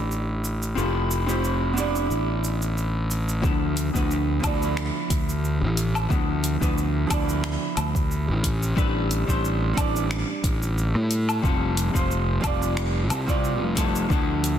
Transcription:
Already playing: A1 C4 D4 E4 G4 D5
0.11 cabasa
0.45 cabasa
0.63 cabasa
0.75 F1 C4 E4 F4 G4 A4, cabasa
1.11 cabasa
1.26 C4 E4 F4 G4 C5, cabasa
1.44 cabasa
1.73 B3 D4 E4
1.78 G4 D5, cabasa
1.95 cabasa
2.10 A1, cabasa
2.44 cabasa
2.62 cabasa
2.78 cabasa
3.11 cabasa
3.29 cabasa
3.42 D2 F3 B3 D4 E4 A4, kick, cabasa
3.77 closed hi-hat, cabasa
3.93 D2 F3 B3 D4 E4 B4, kick, cabasa
4.11 cabasa
4.40 D2 F3 B3 D4, kick, closed hi-hat, low woodblock
4.44 E4 D5, cabasa
4.62 cabasa
4.77 finger snap, cabasa
5.10 D2, kick, closed hi-hat, cabasa
5.29 cabasa
5.45 cabasa
5.61 A1
5.77 closed hi-hat, cabasa
5.95 cabasa, low woodblock
6.09 D2 F3 B3 D4 E4 A4, kick, cabasa
6.44 closed hi-hat, cabasa
6.60 D2 F3 B3 D4 E4 B4, kick, cabasa
6.78 cabasa
7.07 D2 F3 B3 D4, kick, closed hi-hat, low woodblock
7.11 E4 D5, cabasa
7.29 cabasa
7.44 finger snap, cabasa
7.77 D2, closed hi-hat, cabasa, low woodblock
7.95 kick, cabasa
8.11 cabasa
8.28 A1
8.44 kick, closed hi-hat, cabasa
8.63 cabasa
8.75 A1 G3 C4 D4 B4, kick, cabasa
9.11 closed hi-hat, cabasa
9.27 A1 G3 C4 D4 C5, kick, cabasa
9.45 cabasa
9.74 A1 G3 C4 D4, kick, closed hi-hat, low woodblock
9.78 D5, cabasa
9.96 cabasa
10.11 finger snap, cabasa
10.44 A1, kick, closed hi-hat, cabasa
10.63 cabasa
10.78 cabasa
10.95 A2
11.11 closed hi-hat, cabasa
11.29 cabasa, low woodblock
11.42 F1 G3 C4 E4 F4 A4, kick, cabasa
11.77 closed hi-hat, cabasa
11.93 F1 G3 C4 F4 C5, kick, cabasa
12.11 cabasa
12.40 F1 G3 C4 E4, kick, closed hi-hat, cabasa, low woodblock
12.45 F4 D5
12.62 cabasa
12.77 finger snap, cabasa
13.10 C2, closed hi-hat, cabasa, low woodblock
13.26 G3 C4 E4 F4 D5, kick, cabasa
13.44 cabasa
13.61 F1
13.75 G3 C4 E4 F4 A4, kick, closed hi-hat, cabasa
13.96 cabasa
14.09 D2 F3 B3 D4 E4 A4, kick, cabasa
14.44 closed hi-hat, cabasa

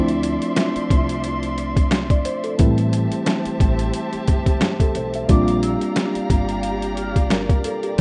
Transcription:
Already playing: D2 F3 A3 C4 D4 E4 D5 E5 C6
0.08 closed hi-hat
0.23 closed hi-hat
0.42 closed hi-hat
0.56 snare, closed hi-hat
0.76 muted upright bass stroke, closed hi-hat
0.90 C2, kick, closed hi-hat
1.09 closed hi-hat
1.24 closed hi-hat
1.43 closed hi-hat
1.58 closed hi-hat
1.77 kick, closed hi-hat
1.91 snare, closed hi-hat
2.10 D5, kick, closed hi-hat
2.25 C5, closed hi-hat
2.44 A4, closed hi-hat
2.58 A1 E3 G3 A3 C4 E4 G4 C5 E5 A5, kick, closed hi-hat
2.78 closed hi-hat
2.93 closed hi-hat
3.12 closed hi-hat
3.26 snare, closed hi-hat
3.45 muted upright bass stroke, closed hi-hat
3.60 A1, kick, closed hi-hat
3.79 closed hi-hat
3.94 closed hi-hat
4.13 muted upright bass stroke, closed hi-hat
4.28 G1, kick, closed hi-hat
4.46 kick, closed hi-hat
4.61 G4, snare, closed hi-hat
4.79 A4, kick, closed hi-hat
4.95 B1 C5, closed hi-hat
5.14 E5, closed hi-hat
5.28 A#1 G3 A#3 C4 D4 F4 G4 D5 F5 A#5 D6, kick, closed hi-hat
5.48 closed hi-hat
5.62 E6, closed hi-hat
5.81 closed hi-hat
5.96 snare, closed hi-hat
6.15 muted upright bass stroke, closed hi-hat
6.30 G1, kick, closed hi-hat
6.49 closed hi-hat
6.63 closed hi-hat
6.82 closed hi-hat
6.97 F6, closed hi-hat
7.16 kick, closed hi-hat
7.30 A#4, snare, closed hi-hat
7.49 kick, closed hi-hat
7.64 A4, closed hi-hat
7.83 G4, closed hi-hat

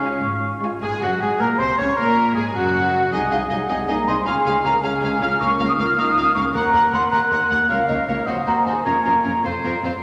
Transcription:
Already playing: C#2 C#3 G#3 C#4 F4 F5 C#6
0.04 G#3 F4 F5 G#5
0.23 G#1 G#2
0.62 G#3 F4 F5 G#5
0.81 G#1 G#2 G#3 G#4 G#5
1.01 F#1 F#2 F#3 F#4 F#5
1.20 G#1 G#2 G#3 G#4 G#5
1.39 A#1 A#2 A#3 A#4 A#5
1.58 C2 C3 C4 C5 C6
1.77 C#2 C#3 C#4 C#5 C#6
1.96 A#1 A#2 A#3 A#4 A#5
2.34 G#1 G#2 G#3 G#4 G#5
2.54 F#1 F#2 F#3 F#4 F#5
3.11 C2 G#3 D#4 G#4 D#5 G#5
3.30 C2 F3 D#4 G#4 D#5 F5
3.49 C2 F#3 D#4 G#4 D#5 F#5
3.69 C2 G#3 D#4 G#4 D#5 G#5
3.88 C2 A#3 D#4 G#4 D#5 A#5
4.07 C2 C4 D#4 G#4 D#5 C6
4.26 C#2 G#3 C#4 G#4 F5 G#5
4.45 C#2 C#4 G#4 F5
4.63 C#2 A#3 C#4 G#4 F5 A#5
4.82 C#2 G#3 C#4 G#4 F5 G#5
5.01 C#2 C#4 G#4 F5
5.20 C#2 C#4 F4 G#4 F5 F6
5.39 C#2 A#3 C#4 A#4 F5 C#6
5.59 C#2 A#3 A#4 F5
5.69 D#4 D#6
5.77 C#2 A#3 F4 A#4 F5 F6
5.97 C#2 A#3 D#4 A#4 F5 D#6
6.15 C#2 A#3 A#4 F5
6.34 C#2 A#3 C#4 A#4 F5 C#6
6.53 D#2 A#3 A#4 F#5 A#5
6.72 D#2 A#3 A#4 F#5
6.91 D#2 A#3 C4 A#4 F#5 C6
7.10 D#2 A#3 A#4 F#5 A#5
7.30 D#2 A#3 A#4 F#5
7.49 D#2 A#3 A#4 F#5
7.68 C#2 F3 A#3 A#4 C#5 F5
7.88 C#2 D#3 A#3 A#4 C#5 D#5
8.07 C#2 F3 A#3 A#4 C#5 F5
8.26 D#2 F#3 C4 F#4 C5 D#5 F#5
8.45 D#2 A#3 C4 F#4 C5 A#5
8.64 D#2 G#3 C4 F#4 C5 G#5
8.84 F1 F2 A#3 C#4 F4 A#4 C#5 A#5
9.04 F1 F2 C#4 F4 A#4
9.24 F1 F2 C#4 F4 A#4
9.43 F1 F2 C4 F4 A4 C5
9.63 F1 F2 C4 F4 A#4
9.82 F1 F2 C4 F4 C5

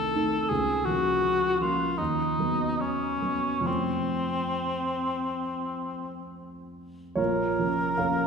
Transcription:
Already playing: C2 D#3 A3 D#4 A4
0.15 D#3 A3 D#4
0.49 C#2 G#4
0.85 F3 A#3 C#4 F#4
1.60 F3 A#3 C#4 F4
1.98 D#2 D#4
2.39 F#3 B3
2.80 C#4
3.22 F#3 B3
3.61 F2 F3 A3 C4
3.67 C4
7.15 A#1 F4 A#4 C#5
7.59 F3 A#3 C#4
7.98 F3 A#3 C#4 A#4 C#5 F5

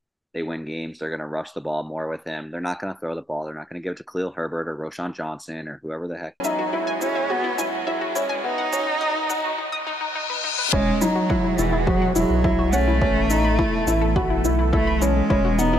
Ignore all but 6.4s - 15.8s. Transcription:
Already playing: E3 F#3 G#3 B3 F#4, riser
6.44 D#4 E5, shaker
6.59 F#4
6.73 E4
6.87 G#5
7.01 C#4 E4, shaker
7.15 E5
7.30 B3 F#4
7.44 E4
7.58 F#3 E4 G#5, shaker
7.87 E4 E5
8.01 F#4
8.15 G#3 C#4 E4, shaker
8.29 G#5
8.44 D#3 F#3 B3 D#4
8.58 F#5
8.72 C#4 F#4, shaker
8.87 D#4
9.01 D#4 D#6
9.30 D#4 F#5, shaker
9.44 F#4
9.58 D#4, reverse cymbal
9.72 D#6
9.87 D#4
10.01 D#4
10.15 D#4
10.30 B4
10.44 D#4
10.58 B4
10.73 E1 E3 G#3 B3 C#4 E4 F#4, kick
11.01 F#3 D#4 E4, shaker
11.16 F#4
11.30 E4 F#5, kick
11.44 E4
11.58 E1 E3 E4, shaker
11.73 E4
11.87 F#3 F#4, kick
12.02 F#5
12.16 E1 F#3 E4, shaker
12.30 B1
12.44 E4, kick
12.59 F#4
12.73 A3 C#4 F#5, shaker
12.88 E4
13.01 A1 A3 C#4 A4, kick
13.16 E4
13.30 D#4 A4, shaker
13.45 B5
13.59 E4, kick
13.87 A1 E4, shaker
14.01 A4
14.16 F#4 B5, kick
14.30 E4
14.44 B1 E4, shaker
14.59 E4
14.73 A3 E4 A4, kick
14.87 B5
15.02 G#3 C#4 E4, shaker
15.30 E1 G#3 C#4 E4 F#4, kick
15.45 F#4
15.58 B3 D#4 F#5, shaker
15.73 E4

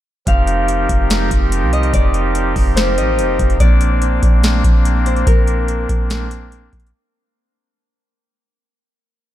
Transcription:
0.27 F1 F3 C4 D#4 G4 A#4 F5, kick, closed hi-hat
0.47 closed hi-hat
0.68 closed hi-hat
0.89 F1, kick, closed hi-hat
1.10 snare, closed hi-hat
1.31 F1, kick, closed hi-hat
1.52 closed hi-hat
1.62 C2
1.73 D#5, closed hi-hat
1.83 closed hi-hat
1.94 F1 D5, kick, closed hi-hat
2.14 closed hi-hat
2.35 closed hi-hat
2.56 F1, kick, open hi-hat
2.76 C5, snare, closed hi-hat
2.98 A1 D#5, closed hi-hat
3.19 F1, closed hi-hat
3.39 F1, kick, closed hi-hat
3.50 closed hi-hat
3.60 A#1 A#3 C4 D4 D5, kick, closed hi-hat
3.81 closed hi-hat
4.02 closed hi-hat
4.23 A#1, kick, closed hi-hat
4.43 snare, closed hi-hat
4.64 A#1, kick, closed hi-hat
4.85 closed hi-hat
5.06 C5, closed hi-hat
5.17 closed hi-hat
5.27 A#1 A#4, kick, closed hi-hat
5.47 closed hi-hat
5.68 closed hi-hat
5.89 A#1, kick, closed hi-hat
6.10 snare, closed hi-hat
6.31 closed hi-hat
6.52 closed hi-hat
6.73 A#1, kick, closed hi-hat
6.80 closed hi-hat
6.87 closed hi-hat

